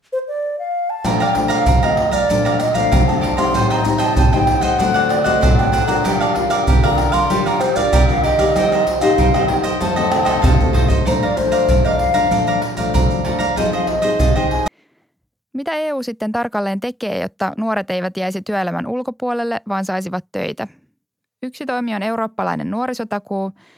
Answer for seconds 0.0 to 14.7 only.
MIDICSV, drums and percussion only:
0, 0, Header, 1, 4, 480
1, 0, Start_track
1, 0, Key_signature, -2, "major"
1, 0, Tempo, 626959
1, 802, Time_signature, 4, 2, 24, 8
1, 11237, End_track
2, 0, Start_track
2, 0, Title_t, "Pandeiro"
2, 801, Note_on_c, 9, 54, 77
2, 877, Note_off_c, 9, 54, 0
2, 921, Note_on_c, 9, 54, 34
2, 997, Note_off_c, 9, 54, 0
2, 1033, Note_on_c, 9, 54, 69
2, 1109, Note_off_c, 9, 54, 0
2, 1147, Note_on_c, 9, 54, 59
2, 1224, Note_off_c, 9, 54, 0
2, 1272, Note_on_c, 9, 54, 79
2, 1349, Note_off_c, 9, 54, 0
2, 1400, Note_on_c, 9, 54, 34
2, 1477, Note_off_c, 9, 54, 0
2, 1509, Note_on_c, 9, 54, 67
2, 1586, Note_off_c, 9, 54, 0
2, 1629, Note_on_c, 9, 54, 62
2, 1705, Note_off_c, 9, 54, 0
2, 1760, Note_on_c, 9, 54, 78
2, 1836, Note_off_c, 9, 54, 0
2, 1882, Note_on_c, 9, 54, 33
2, 1959, Note_off_c, 9, 54, 0
2, 1987, Note_on_c, 9, 54, 66
2, 2064, Note_off_c, 9, 54, 0
2, 2104, Note_on_c, 9, 54, 56
2, 2181, Note_off_c, 9, 54, 0
2, 2238, Note_on_c, 9, 54, 82
2, 2314, Note_off_c, 9, 54, 0
2, 2366, Note_on_c, 9, 54, 33
2, 2443, Note_off_c, 9, 54, 0
2, 2476, Note_on_c, 9, 54, 71
2, 2552, Note_off_c, 9, 54, 0
2, 2588, Note_on_c, 9, 54, 54
2, 2665, Note_off_c, 9, 54, 0
2, 2713, Note_on_c, 9, 54, 78
2, 2789, Note_off_c, 9, 54, 0
2, 2838, Note_on_c, 9, 54, 37
2, 2915, Note_off_c, 9, 54, 0
2, 2945, Note_on_c, 9, 54, 70
2, 3021, Note_off_c, 9, 54, 0
2, 3058, Note_on_c, 9, 54, 60
2, 3134, Note_off_c, 9, 54, 0
2, 3188, Note_on_c, 9, 54, 81
2, 3264, Note_off_c, 9, 54, 0
2, 3314, Note_on_c, 9, 54, 34
2, 3390, Note_off_c, 9, 54, 0
2, 3423, Note_on_c, 9, 54, 70
2, 3499, Note_off_c, 9, 54, 0
2, 3539, Note_on_c, 9, 54, 64
2, 3616, Note_off_c, 9, 54, 0
2, 3671, Note_on_c, 9, 54, 78
2, 3748, Note_off_c, 9, 54, 0
2, 3797, Note_on_c, 9, 54, 33
2, 3873, Note_off_c, 9, 54, 0
2, 3908, Note_on_c, 9, 54, 70
2, 3984, Note_off_c, 9, 54, 0
2, 4024, Note_on_c, 9, 54, 61
2, 4101, Note_off_c, 9, 54, 0
2, 4157, Note_on_c, 9, 54, 84
2, 4233, Note_off_c, 9, 54, 0
2, 4281, Note_on_c, 9, 54, 33
2, 4357, Note_off_c, 9, 54, 0
2, 4390, Note_on_c, 9, 54, 74
2, 4466, Note_off_c, 9, 54, 0
2, 4503, Note_on_c, 9, 54, 58
2, 4580, Note_off_c, 9, 54, 0
2, 4631, Note_on_c, 9, 54, 84
2, 4708, Note_off_c, 9, 54, 0
2, 4757, Note_on_c, 9, 54, 36
2, 4834, Note_off_c, 9, 54, 0
2, 4868, Note_on_c, 9, 54, 69
2, 4944, Note_off_c, 9, 54, 0
2, 4977, Note_on_c, 9, 54, 61
2, 5054, Note_off_c, 9, 54, 0
2, 5109, Note_on_c, 9, 54, 75
2, 5185, Note_off_c, 9, 54, 0
2, 5233, Note_on_c, 9, 54, 34
2, 5309, Note_off_c, 9, 54, 0
2, 5343, Note_on_c, 9, 54, 64
2, 5419, Note_off_c, 9, 54, 0
2, 5461, Note_on_c, 9, 54, 62
2, 5538, Note_off_c, 9, 54, 0
2, 5590, Note_on_c, 9, 54, 78
2, 5666, Note_off_c, 9, 54, 0
2, 5716, Note_on_c, 9, 54, 35
2, 5793, Note_off_c, 9, 54, 0
2, 5823, Note_on_c, 9, 54, 71
2, 5900, Note_off_c, 9, 54, 0
2, 5940, Note_on_c, 9, 54, 58
2, 6017, Note_off_c, 9, 54, 0
2, 6069, Note_on_c, 9, 54, 86
2, 6146, Note_off_c, 9, 54, 0
2, 6195, Note_on_c, 9, 54, 33
2, 6271, Note_off_c, 9, 54, 0
2, 6305, Note_on_c, 9, 54, 69
2, 6382, Note_off_c, 9, 54, 0
2, 6422, Note_on_c, 9, 54, 59
2, 6498, Note_off_c, 9, 54, 0
2, 6552, Note_on_c, 9, 54, 83
2, 6629, Note_off_c, 9, 54, 0
2, 6678, Note_on_c, 9, 54, 35
2, 6754, Note_off_c, 9, 54, 0
2, 6789, Note_on_c, 9, 54, 73
2, 6866, Note_off_c, 9, 54, 0
2, 6901, Note_on_c, 9, 54, 60
2, 6978, Note_off_c, 9, 54, 0
2, 7029, Note_on_c, 9, 54, 77
2, 7106, Note_off_c, 9, 54, 0
2, 7154, Note_on_c, 9, 54, 35
2, 7230, Note_off_c, 9, 54, 0
2, 7261, Note_on_c, 9, 54, 68
2, 7337, Note_off_c, 9, 54, 0
2, 7379, Note_on_c, 9, 54, 59
2, 7456, Note_off_c, 9, 54, 0
2, 7509, Note_on_c, 9, 54, 78
2, 7585, Note_off_c, 9, 54, 0
2, 7636, Note_on_c, 9, 54, 33
2, 7712, Note_off_c, 9, 54, 0
2, 7745, Note_on_c, 9, 54, 67
2, 7822, Note_off_c, 9, 54, 0
2, 7857, Note_on_c, 9, 54, 58
2, 7934, Note_off_c, 9, 54, 0
2, 7990, Note_on_c, 9, 54, 80
2, 8066, Note_off_c, 9, 54, 0
2, 8119, Note_on_c, 9, 54, 33
2, 8195, Note_off_c, 9, 54, 0
2, 8227, Note_on_c, 9, 54, 68
2, 8303, Note_off_c, 9, 54, 0
2, 8343, Note_on_c, 9, 54, 58
2, 8420, Note_off_c, 9, 54, 0
2, 8473, Note_on_c, 9, 54, 76
2, 8550, Note_off_c, 9, 54, 0
2, 8596, Note_on_c, 9, 54, 34
2, 8673, Note_off_c, 9, 54, 0
2, 8706, Note_on_c, 9, 54, 65
2, 8783, Note_off_c, 9, 54, 0
2, 8818, Note_on_c, 9, 54, 56
2, 8895, Note_off_c, 9, 54, 0
2, 8946, Note_on_c, 9, 54, 77
2, 9023, Note_off_c, 9, 54, 0
2, 9072, Note_on_c, 9, 54, 31
2, 9149, Note_off_c, 9, 54, 0
2, 9181, Note_on_c, 9, 54, 63
2, 9258, Note_off_c, 9, 54, 0
2, 9294, Note_on_c, 9, 54, 57
2, 9371, Note_off_c, 9, 54, 0
2, 9426, Note_on_c, 9, 54, 71
2, 9502, Note_off_c, 9, 54, 0
2, 9547, Note_on_c, 9, 54, 32
2, 9624, Note_off_c, 9, 54, 0
2, 9661, Note_on_c, 9, 54, 64
2, 9737, Note_off_c, 9, 54, 0
2, 9776, Note_on_c, 9, 54, 56
2, 9852, Note_off_c, 9, 54, 0
2, 9910, Note_on_c, 9, 54, 76
2, 9986, Note_off_c, 9, 54, 0
2, 10032, Note_on_c, 9, 54, 30
2, 10109, Note_off_c, 9, 54, 0
2, 10142, Note_on_c, 9, 54, 65
2, 10218, Note_off_c, 9, 54, 0
2, 10259, Note_on_c, 9, 54, 54
2, 10335, Note_off_c, 9, 54, 0
2, 10391, Note_on_c, 9, 54, 77
2, 10468, Note_off_c, 9, 54, 0
2, 10511, Note_on_c, 9, 54, 33
2, 10588, Note_off_c, 9, 54, 0
2, 10620, Note_on_c, 9, 54, 69
2, 10697, Note_off_c, 9, 54, 0
2, 10735, Note_on_c, 9, 54, 56
2, 10812, Note_off_c, 9, 54, 0
2, 10868, Note_on_c, 9, 54, 75
2, 10944, Note_off_c, 9, 54, 0
2, 10999, Note_on_c, 9, 54, 32
2, 11075, Note_off_c, 9, 54, 0
2, 11109, Note_on_c, 9, 54, 63
2, 11185, Note_off_c, 9, 54, 0
2, 11237, End_track
3, 0, Start_track
3, 0, Title_t, "Tamborim"
3, 801, Note_on_c, 9, 60, 80
3, 877, Note_off_c, 9, 60, 0
3, 921, Note_on_c, 9, 60, 84
3, 997, Note_off_c, 9, 60, 0
3, 1147, Note_on_c, 9, 60, 79
3, 1224, Note_off_c, 9, 60, 0
3, 1400, Note_on_c, 9, 60, 79
3, 1477, Note_off_c, 9, 60, 0
3, 1509, Note_on_c, 9, 60, 80
3, 1586, Note_off_c, 9, 60, 0
3, 1882, Note_on_c, 9, 60, 81
3, 1959, Note_off_c, 9, 60, 0
3, 1987, Note_on_c, 9, 60, 76
3, 2064, Note_off_c, 9, 60, 0
3, 2238, Note_on_c, 9, 60, 79
3, 2314, Note_off_c, 9, 60, 0
3, 2366, Note_on_c, 9, 60, 74
3, 2443, Note_off_c, 9, 60, 0
3, 2588, Note_on_c, 9, 60, 83
3, 2665, Note_off_c, 9, 60, 0
3, 2713, Note_on_c, 9, 60, 79
3, 2789, Note_off_c, 9, 60, 0
3, 2838, Note_on_c, 9, 60, 82
3, 2915, Note_off_c, 9, 60, 0
3, 3058, Note_on_c, 9, 60, 81
3, 3134, Note_off_c, 9, 60, 0
3, 3314, Note_on_c, 9, 60, 78
3, 3390, Note_off_c, 9, 60, 0
3, 3423, Note_on_c, 9, 60, 75
3, 3499, Note_off_c, 9, 60, 0
3, 3797, Note_on_c, 9, 60, 80
3, 3873, Note_off_c, 9, 60, 0
3, 3908, Note_on_c, 9, 60, 83
3, 3984, Note_off_c, 9, 60, 0
3, 4157, Note_on_c, 9, 60, 81
3, 4233, Note_off_c, 9, 60, 0
3, 4281, Note_on_c, 9, 60, 77
3, 4357, Note_off_c, 9, 60, 0
3, 4503, Note_on_c, 9, 60, 79
3, 4580, Note_off_c, 9, 60, 0
3, 4631, Note_on_c, 9, 60, 83
3, 4708, Note_off_c, 9, 60, 0
3, 4757, Note_on_c, 9, 60, 81
3, 4834, Note_off_c, 9, 60, 0
3, 4977, Note_on_c, 9, 60, 84
3, 5054, Note_off_c, 9, 60, 0
3, 5233, Note_on_c, 9, 60, 78
3, 5309, Note_off_c, 9, 60, 0
3, 5343, Note_on_c, 9, 60, 84
3, 5419, Note_off_c, 9, 60, 0
3, 5716, Note_on_c, 9, 60, 79
3, 5793, Note_off_c, 9, 60, 0
3, 5823, Note_on_c, 9, 60, 80
3, 5900, Note_off_c, 9, 60, 0
3, 6069, Note_on_c, 9, 60, 86
3, 6146, Note_off_c, 9, 60, 0
3, 6195, Note_on_c, 9, 60, 78
3, 6271, Note_off_c, 9, 60, 0
3, 6422, Note_on_c, 9, 60, 79
3, 6498, Note_off_c, 9, 60, 0
3, 6552, Note_on_c, 9, 60, 83
3, 6629, Note_off_c, 9, 60, 0
3, 6678, Note_on_c, 9, 60, 80
3, 6754, Note_off_c, 9, 60, 0
3, 6901, Note_on_c, 9, 60, 84
3, 6978, Note_off_c, 9, 60, 0
3, 7154, Note_on_c, 9, 60, 85
3, 7230, Note_off_c, 9, 60, 0
3, 7261, Note_on_c, 9, 60, 80
3, 7337, Note_off_c, 9, 60, 0
3, 7636, Note_on_c, 9, 60, 86
3, 7712, Note_off_c, 9, 60, 0
3, 7745, Note_on_c, 9, 60, 88
3, 7822, Note_off_c, 9, 60, 0
3, 7857, Note_on_c, 9, 60, 100
3, 7934, Note_off_c, 9, 60, 0
3, 11237, End_track
4, 0, Start_track
4, 0, Title_t, "Drums"
4, 801, Note_on_c, 9, 82, 82
4, 801, Note_on_c, 9, 87, 59
4, 877, Note_off_c, 9, 82, 0
4, 877, Note_off_c, 9, 87, 0
4, 921, Note_on_c, 9, 82, 36
4, 997, Note_off_c, 9, 82, 0
4, 1033, Note_on_c, 9, 87, 34
4, 1109, Note_off_c, 9, 87, 0
4, 1147, Note_on_c, 9, 82, 84
4, 1224, Note_off_c, 9, 82, 0
4, 1272, Note_on_c, 9, 82, 84
4, 1272, Note_on_c, 9, 87, 100
4, 1349, Note_off_c, 9, 82, 0
4, 1349, Note_off_c, 9, 87, 0
4, 1400, Note_on_c, 9, 82, 32
4, 1477, Note_off_c, 9, 82, 0
4, 1629, Note_on_c, 9, 82, 87
4, 1629, Note_on_c, 9, 87, 35
4, 1705, Note_off_c, 9, 82, 0
4, 1705, Note_off_c, 9, 87, 0
4, 1760, Note_on_c, 9, 82, 79
4, 1760, Note_on_c, 9, 87, 57
4, 1836, Note_off_c, 9, 82, 0
4, 1836, Note_off_c, 9, 87, 0
4, 1882, Note_on_c, 9, 82, 33
4, 1959, Note_off_c, 9, 82, 0
4, 1987, Note_on_c, 9, 82, 67
4, 2064, Note_off_c, 9, 82, 0
4, 2104, Note_on_c, 9, 82, 83
4, 2104, Note_on_c, 9, 87, 34
4, 2181, Note_off_c, 9, 82, 0
4, 2181, Note_off_c, 9, 87, 0
4, 2238, Note_on_c, 9, 82, 84
4, 2238, Note_on_c, 9, 87, 103
4, 2314, Note_off_c, 9, 82, 0
4, 2314, Note_off_c, 9, 87, 0
4, 2366, Note_on_c, 9, 82, 33
4, 2443, Note_off_c, 9, 82, 0
4, 2476, Note_on_c, 9, 87, 32
4, 2552, Note_off_c, 9, 87, 0
4, 2588, Note_on_c, 9, 82, 78
4, 2588, Note_on_c, 9, 87, 32
4, 2665, Note_off_c, 9, 82, 0
4, 2665, Note_off_c, 9, 87, 0
4, 2713, Note_on_c, 9, 82, 83
4, 2713, Note_on_c, 9, 87, 59
4, 2789, Note_off_c, 9, 82, 0
4, 2789, Note_off_c, 9, 87, 0
4, 2838, Note_on_c, 9, 82, 36
4, 2915, Note_off_c, 9, 82, 0
4, 2945, Note_on_c, 9, 82, 73
4, 2945, Note_on_c, 9, 87, 35
4, 3021, Note_off_c, 9, 82, 0
4, 3021, Note_off_c, 9, 87, 0
4, 3058, Note_on_c, 9, 82, 83
4, 3134, Note_off_c, 9, 82, 0
4, 3188, Note_on_c, 9, 82, 75
4, 3188, Note_on_c, 9, 87, 106
4, 3264, Note_off_c, 9, 82, 0
4, 3264, Note_off_c, 9, 87, 0
4, 3314, Note_on_c, 9, 82, 34
4, 3390, Note_off_c, 9, 82, 0
4, 3539, Note_on_c, 9, 82, 88
4, 3539, Note_on_c, 9, 87, 35
4, 3616, Note_off_c, 9, 82, 0
4, 3616, Note_off_c, 9, 87, 0
4, 3671, Note_on_c, 9, 82, 79
4, 3671, Note_on_c, 9, 87, 57
4, 3748, Note_off_c, 9, 82, 0
4, 3748, Note_off_c, 9, 87, 0
4, 3797, Note_on_c, 9, 82, 34
4, 3873, Note_off_c, 9, 82, 0
4, 4024, Note_on_c, 9, 82, 79
4, 4024, Note_on_c, 9, 87, 34
4, 4101, Note_off_c, 9, 82, 0
4, 4101, Note_off_c, 9, 87, 0
4, 4157, Note_on_c, 9, 82, 80
4, 4157, Note_on_c, 9, 87, 100
4, 4233, Note_off_c, 9, 82, 0
4, 4233, Note_off_c, 9, 87, 0
4, 4281, Note_on_c, 9, 82, 32
4, 4357, Note_off_c, 9, 82, 0
4, 4390, Note_on_c, 9, 82, 71
4, 4466, Note_off_c, 9, 82, 0
4, 4503, Note_on_c, 9, 82, 76
4, 4503, Note_on_c, 9, 87, 33
4, 4580, Note_off_c, 9, 82, 0
4, 4580, Note_off_c, 9, 87, 0
4, 4631, Note_on_c, 9, 82, 81
4, 4631, Note_on_c, 9, 87, 55
4, 4708, Note_off_c, 9, 82, 0
4, 4708, Note_off_c, 9, 87, 0
4, 4757, Note_on_c, 9, 82, 34
4, 4834, Note_off_c, 9, 82, 0
4, 4868, Note_on_c, 9, 87, 33
4, 4944, Note_off_c, 9, 87, 0
4, 4977, Note_on_c, 9, 82, 84
4, 5054, Note_off_c, 9, 82, 0
4, 5109, Note_on_c, 9, 82, 82
4, 5109, Note_on_c, 9, 87, 103
4, 5185, Note_off_c, 9, 82, 0
4, 5185, Note_off_c, 9, 87, 0
4, 5233, Note_on_c, 9, 82, 34
4, 5309, Note_off_c, 9, 82, 0
4, 5461, Note_on_c, 9, 82, 84
4, 5461, Note_on_c, 9, 87, 37
4, 5538, Note_off_c, 9, 82, 0
4, 5538, Note_off_c, 9, 87, 0
4, 5590, Note_on_c, 9, 82, 78
4, 5590, Note_on_c, 9, 87, 56
4, 5666, Note_off_c, 9, 82, 0
4, 5666, Note_off_c, 9, 87, 0
4, 5716, Note_on_c, 9, 82, 32
4, 5793, Note_off_c, 9, 82, 0
4, 5823, Note_on_c, 9, 82, 68
4, 5900, Note_off_c, 9, 82, 0
4, 5940, Note_on_c, 9, 82, 86
4, 5940, Note_on_c, 9, 87, 35
4, 6017, Note_off_c, 9, 82, 0
4, 6017, Note_off_c, 9, 87, 0
4, 6069, Note_on_c, 9, 82, 85
4, 6069, Note_on_c, 9, 87, 106
4, 6146, Note_off_c, 9, 82, 0
4, 6146, Note_off_c, 9, 87, 0
4, 6195, Note_on_c, 9, 82, 34
4, 6271, Note_off_c, 9, 82, 0
4, 6305, Note_on_c, 9, 87, 33
4, 6382, Note_off_c, 9, 87, 0
4, 6422, Note_on_c, 9, 82, 81
4, 6422, Note_on_c, 9, 87, 35
4, 6498, Note_off_c, 9, 82, 0
4, 6498, Note_off_c, 9, 87, 0
4, 6552, Note_on_c, 9, 82, 81
4, 6552, Note_on_c, 9, 87, 59
4, 6629, Note_off_c, 9, 82, 0
4, 6629, Note_off_c, 9, 87, 0
4, 6678, Note_on_c, 9, 82, 36
4, 6754, Note_off_c, 9, 82, 0
4, 6789, Note_on_c, 9, 87, 36
4, 6866, Note_off_c, 9, 87, 0
4, 6901, Note_on_c, 9, 82, 86
4, 6978, Note_off_c, 9, 82, 0
4, 7029, Note_on_c, 9, 82, 75
4, 7029, Note_on_c, 9, 87, 97
4, 7106, Note_off_c, 9, 82, 0
4, 7106, Note_off_c, 9, 87, 0
4, 7154, Note_on_c, 9, 82, 33
4, 7230, Note_off_c, 9, 82, 0
4, 7379, Note_on_c, 9, 82, 84
4, 7379, Note_on_c, 9, 87, 36
4, 7456, Note_off_c, 9, 82, 0
4, 7456, Note_off_c, 9, 87, 0
4, 7509, Note_on_c, 9, 82, 76
4, 7509, Note_on_c, 9, 87, 56
4, 7585, Note_off_c, 9, 82, 0
4, 7585, Note_off_c, 9, 87, 0
4, 7636, Note_on_c, 9, 82, 36
4, 7712, Note_off_c, 9, 82, 0
4, 7857, Note_on_c, 9, 82, 81
4, 7857, Note_on_c, 9, 87, 34
4, 7934, Note_off_c, 9, 82, 0
4, 7934, Note_off_c, 9, 87, 0
4, 7990, Note_on_c, 9, 82, 81
4, 7990, Note_on_c, 9, 87, 108
4, 8066, Note_off_c, 9, 82, 0
4, 8066, Note_off_c, 9, 87, 0
4, 8119, Note_on_c, 9, 82, 33
4, 8119, Note_on_c, 9, 87, 85
4, 8195, Note_off_c, 9, 82, 0
4, 8195, Note_off_c, 9, 87, 0
4, 8227, Note_on_c, 9, 87, 105
4, 8303, Note_off_c, 9, 87, 0
4, 8343, Note_on_c, 9, 82, 81
4, 8343, Note_on_c, 9, 87, 90
4, 8420, Note_off_c, 9, 82, 0
4, 8420, Note_off_c, 9, 87, 0
4, 8473, Note_on_c, 9, 82, 73
4, 8473, Note_on_c, 9, 87, 55
4, 8550, Note_off_c, 9, 82, 0
4, 8550, Note_off_c, 9, 87, 0
4, 8596, Note_on_c, 9, 82, 33
4, 8673, Note_off_c, 9, 82, 0
4, 8706, Note_on_c, 9, 82, 70
4, 8706, Note_on_c, 9, 87, 32
4, 8783, Note_off_c, 9, 82, 0
4, 8783, Note_off_c, 9, 87, 0
4, 8818, Note_on_c, 9, 82, 81
4, 8895, Note_off_c, 9, 82, 0
4, 8946, Note_on_c, 9, 82, 73
4, 8946, Note_on_c, 9, 87, 92
4, 9023, Note_off_c, 9, 82, 0
4, 9023, Note_off_c, 9, 87, 0
4, 9072, Note_on_c, 9, 82, 31
4, 9149, Note_off_c, 9, 82, 0
4, 9294, Note_on_c, 9, 82, 80
4, 9294, Note_on_c, 9, 87, 34
4, 9371, Note_off_c, 9, 82, 0
4, 9371, Note_off_c, 9, 87, 0
4, 9426, Note_on_c, 9, 82, 74
4, 9426, Note_on_c, 9, 87, 54
4, 9502, Note_off_c, 9, 82, 0
4, 9502, Note_off_c, 9, 87, 0
4, 9547, Note_on_c, 9, 82, 30
4, 9624, Note_off_c, 9, 82, 0
4, 9776, Note_on_c, 9, 82, 76
4, 9776, Note_on_c, 9, 87, 33
4, 9852, Note_off_c, 9, 82, 0
4, 9852, Note_off_c, 9, 87, 0
4, 9910, Note_on_c, 9, 82, 79
4, 9910, Note_on_c, 9, 87, 99
4, 9986, Note_off_c, 9, 82, 0
4, 9986, Note_off_c, 9, 87, 0
4, 10032, Note_on_c, 9, 82, 33
4, 10109, Note_off_c, 9, 82, 0
4, 10259, Note_on_c, 9, 82, 77
4, 10259, Note_on_c, 9, 87, 31
4, 10335, Note_off_c, 9, 82, 0
4, 10335, Note_off_c, 9, 87, 0
4, 10391, Note_on_c, 9, 82, 80
4, 10391, Note_on_c, 9, 87, 58
4, 10468, Note_off_c, 9, 82, 0
4, 10468, Note_off_c, 9, 87, 0
4, 10511, Note_on_c, 9, 82, 32
4, 10588, Note_off_c, 9, 82, 0
4, 10620, Note_on_c, 9, 87, 34
4, 10697, Note_off_c, 9, 87, 0
4, 10735, Note_on_c, 9, 82, 82
4, 10812, Note_off_c, 9, 82, 0
4, 10868, Note_on_c, 9, 82, 78
4, 10868, Note_on_c, 9, 87, 96
4, 10944, Note_off_c, 9, 82, 0
4, 10944, Note_off_c, 9, 87, 0
4, 10999, Note_on_c, 9, 82, 34
4, 11075, Note_off_c, 9, 82, 0
4, 11237, End_track
0, 0, End_of_file